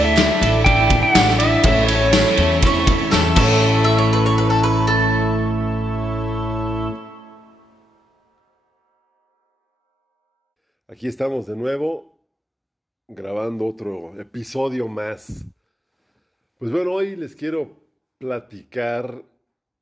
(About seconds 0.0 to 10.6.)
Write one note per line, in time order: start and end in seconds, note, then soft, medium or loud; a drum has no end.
0.00 0.26 D2 loud
0.00 0.14 D3 loud
0.00 0.15 D4 medium
0.00 0.16 E4 medium
0.00 1.60 E4 medium
0.00 1.62 E4 medium
0.00 0.17 A4 medium
0.00 1.61 A4 medium
0.00 3.33 A4 medium
0.00 0.16 A4 medium
0.00 1.61 D5 medium
0.00 3.32 A5 medium
0.05 0.15 A3 medium
0.05 0.16 E4 medium
0.05 0.68 E5 loud
0.16 0.37 D3 medium
0.16 0.39 A3 medium
0.16 0.43 D4 medium
0.16 0.40 E4 medium
0.16 0.41 A4 medium
0.16 snare loud
0.16 ride loud
0.16 tambourine medium
0.38 1.00 A1 loud
0.38 0.53 D3 medium
0.38 0.53 A3 medium
0.38 0.53 E4 medium
0.38 ride medium
0.43 0.65 D4 medium
0.43 0.52 A4 medium
0.53 0.79 A3 soft
0.53 0.79 E4 medium
0.53 0.77 A4 medium
0.64 1.14 D3 medium
0.64 1.14 D4 medium
0.64 1.16 E4 medium
0.64 1.17 A4 medium
0.64 1.02 G5 loud
0.64 kick medium
0.64 ride medium
0.78 0.90 A3 medium
0.78 0.92 E4 medium
0.78 0.91 A4 medium
0.90 1.15 D3 medium
0.90 1.15 A3 medium
0.90 1.17 E4 medium
0.90 1.17 A4 medium
0.90 kick medium
0.90 ride medium
1.03 1.41 F#5 loud
1.15 1.54 A1 medium
1.15 1.28 D3 medium
1.15 1.28 A3 medium
1.15 1.40 D4 medium
1.15 1.28 E4 loud
1.15 1.27 A4 medium
1.15 snare loud
1.15 ride loud
1.15 tambourine loud
1.28 1.40 A3 soft
1.28 1.41 E4 medium
1.28 1.40 A4 medium
1.28 snare soft
1.39 1.64 D3 medium
1.39 1.63 A3 medium
1.39 1.64 D4 medium
1.39 1.66 A4 medium
1.39 1.86 E5 loud
1.39 ride medium
1.43 1.65 E4 medium
1.43 1.64 A4 medium
1.63 2.23 A1 loud
1.63 1.89 A2 medium
1.63 1.87 E3 medium
1.63 1.89 A3 medium
1.63 1.89 C#4 medium
1.63 3.35 E4 medium
1.63 3.33 E4 medium
1.63 1.89 E4 loud
1.63 1.90 A4 medium
1.63 3.34 A4 medium
1.63 3.34 C#5 medium
1.63 3.33 C#5 medium
1.63 kick loud
1.63 ride loud
1.87 2.01 E3 medium
1.87 2.02 A3 medium
1.87 2.15 E4 medium
1.87 2.58 C#5 medium
1.87 ride medium
1.91 2.02 C#4 medium
1.91 2.00 A4 medium
2.02 2.15 A3 soft
2.02 2.15 C#4 medium
2.02 2.14 A4 medium
2.13 2.39 A2 medium
2.13 2.38 E3 medium
2.13 2.39 E4 medium
2.13 snare loud
2.13 ride loud
2.13 tambourine medium
2.17 2.39 A3 medium
2.17 2.40 C#4 medium
2.17 2.40 A4 medium
2.37 2.96 E2 loud
2.37 2.51 E3 medium
2.37 2.52 A3 medium
2.37 2.64 E4 medium
2.37 2.65 A4 medium
2.37 ride medium
2.42 2.52 C#4 medium
2.42 2.50 A4 medium
2.52 2.76 A3 soft
2.52 2.75 C#4 medium
2.52 2.74 A4 medium
2.62 3.34 A2 medium
2.62 3.11 A3 medium
2.62 3.12 C#4 medium
2.62 3.12 E4 medium
2.62 3.13 A4 medium
2.62 kick loud
2.62 ride loud
2.66 3.11 C#5 medium
2.75 2.87 A3 medium
2.75 2.88 C#4 medium
2.75 2.87 A4 medium
2.87 3.10 E3 medium
2.87 3.11 A3 medium
2.87 3.11 C#4 medium
2.87 3.12 A4 medium
2.87 kick medium
2.87 ride medium
3.11 3.32 E2 medium
3.11 3.24 A2 medium
3.11 3.24 E3 medium
3.11 3.24 A3 loud
3.11 3.24 C#4 loud
3.11 3.37 E4 medium
3.11 3.35 A4 loud
3.11 3.23 A4 loud
3.11 snare medium
3.11 tambourine loud
3.24 3.38 A3 medium
3.24 3.37 C#4 medium
3.24 3.37 A4 medium
3.35 6.86 A1 loud
3.35 6.88 A2 medium
3.35 6.90 E3 medium
3.35 6.87 A3 medium
3.35 6.85 E4 medium
3.35 6.87 E4 medium
3.35 6.92 E4 loud
3.35 6.87 A4 medium
3.35 6.87 C#5 medium
3.35 6.87 E5 medium
3.35 kick loud
3.35 crash loud
3.35 tambourine medium
3.39 6.93 A3 medium
3.39 6.94 C#4 medium
3.39 6.95 A4 loud
3.39 6.89 C#5 medium
3.84 3.96 E5 loud
3.98 4.10 C#5 medium
4.13 4.23 B4 loud
4.26 4.36 C#5 medium
4.38 4.48 B4 medium
4.50 4.60 A4 medium
4.63 4.85 B4 loud
4.87 8.37 A4 medium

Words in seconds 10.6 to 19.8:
Aquí estamos de nuevo grabando otro episodio más. Pues bueno, hoy les quiero platicar.